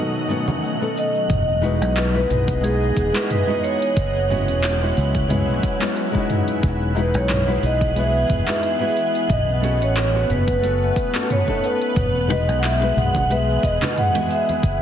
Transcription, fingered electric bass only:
1.30 E1
1.82 B1
2.30 B1
2.97 E1
3.97 F#1
4.49 E1
4.97 C#2
6.63 E1
7.15 B1
7.63 B1
8.30 E1
9.30 B1
9.81 A1
10.30 F#1
11.96 E1
12.49 B1
12.97 B1
13.63 E1
14.63 F#1

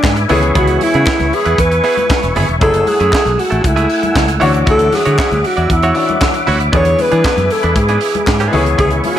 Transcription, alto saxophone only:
Already playing: D4
0.58 F#4
0.83 E4
1.34 G#4
1.60 B4
2.63 A4
2.89 G#4
3.40 F#4
3.66 E4
4.70 A4
4.94 G#4
5.47 F#4
5.73 E4
6.76 C#5
7.01 B4
7.52 A4
7.78 G#4
8.80 G#4
9.06 F#4

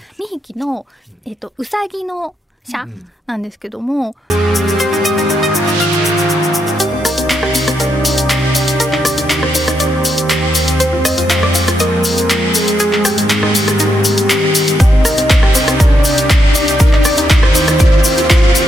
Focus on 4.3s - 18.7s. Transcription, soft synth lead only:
Already playing: G#4
4.55 G4
5.55 F4
6.80 D#5
7.80 D5
8.55 D5
9.55 C5
10.80 C5
11.80 A#4
12.55 G#4
13.55 G4
14.80 D#5
15.80 D5
16.55 D5
17.55 C5

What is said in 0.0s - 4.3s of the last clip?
2匹の、えっと、うさぎの車なんですけども、